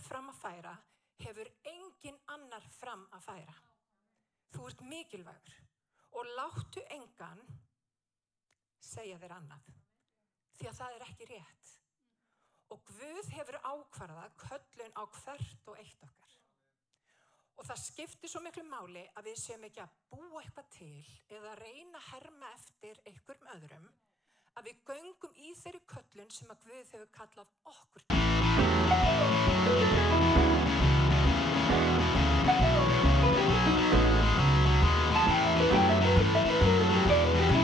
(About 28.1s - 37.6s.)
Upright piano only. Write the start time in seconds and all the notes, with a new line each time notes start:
28.57 A3 B3 C#4 E4 G4
30.35 G#3 B3 D4 E4 F#4
31.69 G#3 B3 D4 E4 F#4
33.91 A3 B3 C#4 D#4 F#4
35.70 A3 B3 C#4 E4 G4